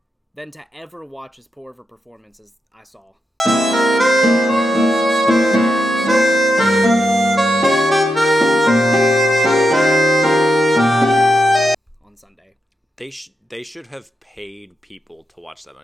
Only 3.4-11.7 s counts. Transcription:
<<
  \new Staff \with { instrumentName = "Harmonica" } { \time 4/4 \key c \phrygian \tempo 4 = 115 e''8 bes'8 c''4 des''4. c''8 | des''4 c''4 bes'8 f''4 des''8 | des''8 g'8 bes'4 c''4. bes'8 | c''4 bes'4 g'8 g''4 ees''8 | }
  \new Staff \with { instrumentName = "Nylon-string guitar" } { \time 4/4 \key c \phrygian << { <aes bes e'>4 r8 <aes bes e'>4 <aes bes e'>4 <aes bes e'>8 | <aes bes e'>4 <aes bes e'>4 r8 bes4. | <des' f' g'>4. <des' f' g'>4 <des' f' g'>4 <des' f' g'>8 | <des' f' g'>4 <des' f' g'>4. <des' f' g'>4. | } \\ { c2 r2 | c2 g,2 | ees2 bes,2 | ees2 bes,2 | } >> }
>>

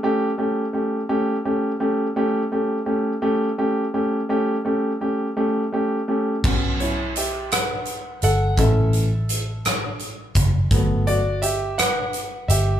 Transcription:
<<
  \new Staff \with { instrumentName = "Grand piano" } { \time 6/8 \key a \mixolydian \tempo 4. = 56 <a cis' g'>8 <a cis' g'>8 <a cis' g'>8 <a cis' g'>8 <a cis' g'>8 <a cis' g'>8 | <a cis' g'>8 <a cis' g'>8 <a cis' g'>8 <a cis' g'>8 <a cis' g'>8 <a cis' g'>8 | <a cis' g'>8 <a cis' g'>8 <a cis' g'>8 <a cis' g'>8 <a cis' g'>8 <a cis' g'>8 | r8 <e' cis''>8 <g' e''>8 <b' fis''>4 <a' fis''>8 |
<a' e''>2 r4 | r8 <fis' d''>8 <g' e''>8 <b' fis''>4 <g' e''>8 | }
  \new Staff \with { instrumentName = "Grand piano" } { \time 6/8 \key a \mixolydian r2. | r2. | r2. | <fis b cis'>8 r2 r8 |
<e a cis'>8 r2 r8 | <fis a b>8 r2 r8 | }
  \new Staff \with { instrumentName = "Fingered electric bass" } { \clef bass \time 6/8 \key a \mixolydian r2. | r2. | r2. | b,,2~ b,,8 g,,8 |
a,,2~ a,,8 fis,,8 | g,,2~ g,,8 g,,8 | }
  \new DrumStaff \with { instrumentName = "Drums" } \drummode { \time 6/8 r4. r4. | r4. r4. | r4. r4. | <cymc bd>8 hh8 hh8 <hh ss>8 hh8 hh8 |
<hh bd>8 hh8 hh8 <hh ss>8 hh8 <hh bd>8 | <hh bd>8 hh8 hh8 <hh ss>8 hh8 hh8 | }
>>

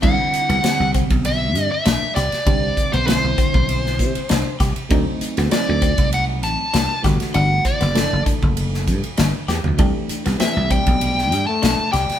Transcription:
<<
  \new Staff \with { instrumentName = "Lead electric guitar" } { \time 4/4 \key c \lydian \tempo 4 = 98 fis''4. r8 e''8. e''8. d''8~ | d''8. c''16 c''2~ c''8 r8 | r4 d''4 fis''8 a''4 r8 | fis''8 d''4 r2 r8 |
r4 e''8 g''4~ g''16 a''8. g''8 | }
  \new Staff \with { instrumentName = "Clean electric guitar" } { \time 4/4 \key c \lydian d'8 r16 b16 c'8 c'8 r4 d'8 g'8 | d'8 r16 b16 c'8 c'8 r4 d'8 g'8 | d'8 r16 b16 c'8 c'8 r4 d'8 g'8 | d'8 r16 b16 d'8 d'8 r4 d'8 g'8 |
d'8 r16 b16 c'8 c'8 r4 d'8 g'8 | }
  \new Staff \with { instrumentName = "Reed electric piano" } { \time 4/4 \key c \lydian <d g c' e'>4 <d g c' g'>2 r4 | <d g c' g'>4 <d g c' e'>2 r4 | <fis a c' ees'>4 <fis a c' ees'>2 r8 <e a d' fis'>8~ | <e a d' fis'>4 <e a d' a'>2 r4 |
<e a d' g'>4 <e a d' g'>2 r4 | }
  \new Staff \with { instrumentName = "Trombone" } { \clef bass \time 4/4 \key c \lydian r1 | r1 | r1 | r1 |
r4 e8 g4~ g16 a8. g8 | }
  \new Staff \with { instrumentName = "Slap bass" } { \clef bass \time 4/4 \key c \lydian c,16 r8 c,16 r16 c,8 b,,8. g,16 r16 b,,16 r16 c,16 r16 | c,8 r16 b,,8 b,,16 r16 b,,8. c16 r16 c,16 r16 c,16 r16 | d,16 r8 d,16 r16 d,8 c,8. a,,16 r16 c,16 r16 g,,16 r16 | g,,8 r16 fis,,8 fis,,16 r16 fis,,8. g,16 r16 g,,16 r16 e,16 d,16 |
c,16 r8 c,16 r16 c,8 b,,8. g,16 r16 b,,16 r16 c,16 r16 | }
  \new DrumStaff \with { instrumentName = "Drums" } \drummode { \time 4/4 <cymc bd>8 <hhp cymr>16 cymr16 <cymr sn>8 <hhp bd cymr>16 <bd cymr>16 cymr8 <hhp cymr>8 <cymr sn>8 <hhp cymr sn>16 <cymr sn>16 | <bd cymr>8 <hhp bd cymr>16 cymr16 <cymr sn>8 <hhp bd cymr>16 bd16 cymr16 sn16 <hhp bd cymr>16 cymr16 <cymr sn>8 <hhp bd cymr sn>16 cymr16 | <bd cymr>8 <hhp cymr>16 <cymr sn>16 <cymr sn>8 <hhp bd cymr>16 <bd cymr>16 cymr8 <hhp cymr>8 <cymr sn>8 <hhp bd cymr sn>16 <cymr sn>16 | cymr8 <hhp bd cymr>16 <cymr sn>16 <cymr sn>8 <hhp bd cymr>16 bd16 cymr16 sn16 <hhp bd cymr>16 cymr16 <cymr sn>8 <hhp sn>16 tomfh16 |
<bd cymr>8 <hhp cymr>16 <cymr sn>16 <cymr sn>8 <hhp bd cymr>16 <bd cymr>16 cymr16 sn16 <hhp cymr>8 <cymr sn>8 <hhp cymr sn>16 <cymr sn>16 | }
>>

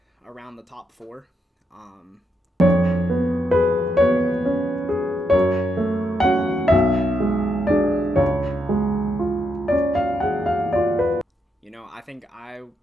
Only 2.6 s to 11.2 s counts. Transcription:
\new Staff \with { instrumentName = "Upright piano" } { \time 6/8 \key cis \phrygian \tempo 4. = 41 << { cis''4 b'8 cis''4. | cis''4 fis''8 e''4 d''8 | cis''4. d''16 eis''16 fis''16 eis''16 d''16 b'16 | } \\ { eis,8 b8 gis'8 b8 cis'8 gis'8 | fis,8 a8 <cis' fis'>8 b,,8 gis8 <d' gis'>8 | cis,8 gis8 eis'8 cis'8 gis'8 eis'8 | } >> }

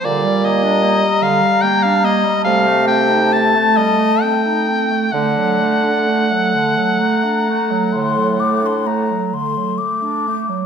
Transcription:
<<
  \new Staff \with { instrumentName = "Flute" } { \time 12/8 \key d \phrygian \tempo 4. = 44 bes''2. a''2. | a''4. a''8 bes''4 c'''8 d'''16 c'''16 bes''8 c'''8 d'''4 | }
  \new Staff \with { instrumentName = "Oboe" } { \time 12/8 \key d \phrygian d''8 ees''4 f''8 g''16 f''16 ees''8 f''8 g''8 a''8 ees''8 g''4 | fis''1~ fis''8 r4. | }
  \new Staff \with { instrumentName = "Clarinet" } { \time 12/8 \key d \phrygian d16 g16 bes16 d'16 bes16 g16 d16 g16 bes16 d'16 bes16 g16 g16 a16 c'16 ees'16 c'16 a16 g16 a16 c'16 ees'16 c'16 a16 | d16 fis16 a16 d'16 a16 fis16 d16 fis16 a16 d'16 a16 fis16 d16 fis16 a16 d'16 a16 fis16 d16 fis16 a16 d'16 a16 fis16 | }
  \new Staff \with { instrumentName = "French horn" } { \time 12/8 \key d \phrygian g2. a2. | a1~ a4. r8 | }
  \new Staff \with { instrumentName = "Bassoon" } { \clef bass \time 12/8 \key d \phrygian bes,4. r4. c4. r4. | d4. r4. a,4. r4. | }
>>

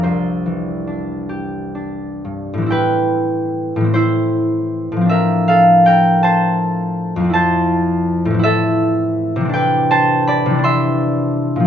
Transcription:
\new Staff \with { instrumentName = "Harp" } { \time 6/8 \key a \minor \tempo 4. = 53 << { <bes' c'' d''>2. | <b' g''>4. <e' c''>4. | <bes' e''>8 <a' f''>8 <bes' g''>8 <c'' a''>4. | <c'' a''>4. <a' e''>4. |
<b' g''>8 <c'' a''>8 <d'' b''>8 <e'' c'''>4. | } \\ { <c, c' d'>8 e8 d'8 g'8 d'8 g,8 | <a, e c' e'>4. <a, e c'>4. | <a, f c' d'>2. | <f, f c' e'>4. <a, e c' e'>4. |
<c e c' d'>4. <c e c' d'>4. | } >> }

